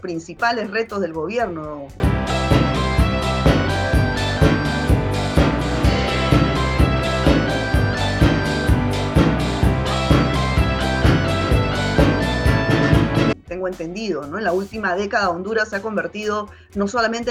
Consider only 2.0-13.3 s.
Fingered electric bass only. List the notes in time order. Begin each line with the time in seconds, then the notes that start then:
2.04 C2
2.28 C2
2.51 C2
2.74 C2
2.98 C2
3.22 C2
3.46 F#1
3.93 G1
4.17 G1
4.41 G1
4.66 D2
4.90 G1
5.37 B1
5.84 C2
6.10 C2
6.55 C2
6.80 C2
7.04 C2
7.27 A1
7.74 G1
7.99 G1
8.22 G1
8.45 D2
8.69 G1
9.16 B1
9.63 C2
9.87 C2
10.10 C2
10.33 C2
10.58 C2
10.81 C2
11.04 F#1
11.52 G1
11.75 G1
11.99 G1
12.21 B1
12.46 A1
12.92 A1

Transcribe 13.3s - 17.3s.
tengo entendido, ¿no? En la última década Honduras se ha convertido no solamente